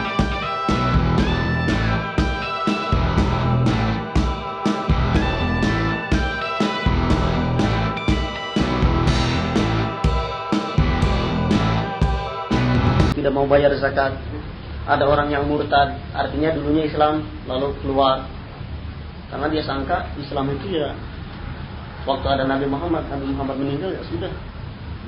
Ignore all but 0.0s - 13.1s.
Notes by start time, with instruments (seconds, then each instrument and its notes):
Already playing: transistor combo organ G4 B4 G5
0.05 lead electric guitar D5
0.18 transistor combo organ G4 B4 G5, lead electric guitar G5, kick, snare, crash
0.32 lead electric guitar D5
0.42 transistor combo organ G4 B4 G5, lead electric guitar E5
0.69 picked electric bass B1, distorted electric guitar B2 F#3, transistor combo organ G4 B4 E5, snare, crash
0.73 distorted electric guitar B3
0.94 picked electric bass E1, distorted electric guitar E2 B2 E3, transistor combo organ G4 B4 E5, kick
1.18 picked electric bass E1, distorted electric guitar E2 B2 E3, transistor combo organ G4, lead electric guitar A5, kick, snare, crash
1.22 transistor combo organ B4 F#5
1.44 picked electric bass E1, distorted electric guitar E2 B2, transistor combo organ G4 B4 E5
1.68 picked electric bass A1, distorted electric guitar A2 E3 A3, transistor combo organ G4 B4 E5, snare, crash
1.89 transistor combo organ G4 B4 E5, lead electric guitar G5
2.18 transistor combo organ G4 B4 E5, lead electric guitar G5, kick, snare, crash
2.42 transistor combo organ G4 B4 F#5, lead electric guitar E5
2.67 transistor combo organ G4 B4 F#5, lead electric guitar E5, snare, crash
2.92 picked electric bass E1, distorted electric guitar E2 B2 E3, transistor combo organ G4 B4 E5, kick
3.16 picked electric bass E1, distorted electric guitar E2 B2 E3, transistor combo organ G4 B4 E5, kick, snare, crash
3.39 distorted electric guitar E2 B2, transistor combo organ G4 B4 E5
3.44 picked electric bass E1
3.66 picked electric bass A1, distorted electric guitar A2 E3, transistor combo organ G4 B4 E5, snare, crash
3.70 distorted electric guitar A3
3.92 transistor combo organ G4 B4 F#5
4.15 transistor combo organ G4 B4 E5, kick, snare, crash
4.40 transistor combo organ G4 B4 E5
4.62 transistor combo organ G4 B4 E5, snare, crash
4.89 picked electric bass E1, distorted electric guitar E2 B2 E3, transistor combo organ G4 B4 E5, kick
5.11 picked electric bass E1, transistor combo organ G4 B4 G5, kick
5.15 distorted electric guitar E2 B2 E3, lead electric guitar A5, snare, crash
5.38 picked electric bass E1, distorted electric guitar E2 B2, transistor combo organ G4 B4 D5
5.62 picked electric bass A1, distorted electric guitar A2 E3 A3, transistor combo organ G4 B4 E5, snare, crash
5.88 transistor combo organ G4 B4 F#5
6.12 transistor combo organ G4 B4 E5, lead electric guitar G5, kick, snare, crash
6.37 transistor combo organ G4 B4 E5
6.42 lead electric guitar E5
6.59 transistor combo organ G4 B4 E5, lead electric guitar B4, snare, crash
6.85 picked electric bass E1, distorted electric guitar E2 B2, transistor combo organ G4 B4 E5, kick
6.89 distorted electric guitar E3
7.07 picked electric bass E1, distorted electric guitar E2 B2, transistor combo organ G4 B4 E5, kick, snare, crash
7.12 distorted electric guitar E3
7.31 transistor combo organ G4 B4 F#5
7.36 picked electric bass E1, distorted electric guitar E2 B2
7.54 transistor combo organ G4 B4 G5
7.59 picked electric bass A1, distorted electric guitar A2 E3 A3, snare, crash
7.83 transistor combo organ G4 B4 E5
7.97 lead electric guitar D6
8.08 transistor combo organ G4 B4, lead electric guitar B5, kick, snare, crash
8.12 transistor combo organ E5
8.32 transistor combo organ G4 B4 E5
8.36 lead electric guitar B5
8.56 picked electric bass B1, distorted electric guitar B2 F#3, transistor combo organ G4 B4 E5, snare, crash
8.61 distorted electric guitar B3
8.82 picked electric bass E1, distorted electric guitar E2 B2 E3, transistor combo organ G4 B4 E5, kick
9.05 picked electric bass E1, distorted electric guitar E2 B2 E3, transistor combo organ G4 B4 E5, kick, crash
9.31 picked electric bass E1, distorted electric guitar E2 B2, transistor combo organ G4 B4 E5
9.55 picked electric bass A1, distorted electric guitar A2 E3 A3, transistor combo organ G4 B4 E5, snare, crash
9.78 transistor combo organ G4 B4 E5
10.02 transistor combo organ G4 B4 E5, kick, crash
10.29 transistor combo organ G4 B4 E5
10.51 transistor combo organ G4 B4 E5, snare, crash
10.77 picked electric bass E1, distorted electric guitar E2 B2 E3, transistor combo organ G4 B4 F#5, kick
11.01 picked electric bass E1, distorted electric guitar E2 B2 E3, transistor combo organ G4 B4 D5, kick, crash
11.27 picked electric bass E1, distorted electric guitar E2 B2, transistor combo organ G4 B4 F#5
11.51 picked electric bass A1, distorted electric guitar A2 E3 A3, transistor combo organ G4 B4 E5, snare, crash
11.76 transistor combo organ G4 B4 G5
12.01 transistor combo organ G4 B4 G5, kick, crash
12.25 transistor combo organ G4 B4 E5
12.49 picked electric bass B1, distorted electric guitar B2 F#3, transistor combo organ G4 B4 F#5, snare
12.53 distorted electric guitar B3
12.75 picked electric bass E1, distorted electric guitar E2 B2, transistor combo organ G4 B4, mid tom
12.79 distorted electric guitar E3, transistor combo organ E5
12.87 floor tom
12.99 picked electric bass E1, distorted electric guitar E2 B2, transistor combo organ G4 B4 E5, kick, snare, crash
13.04 distorted electric guitar E3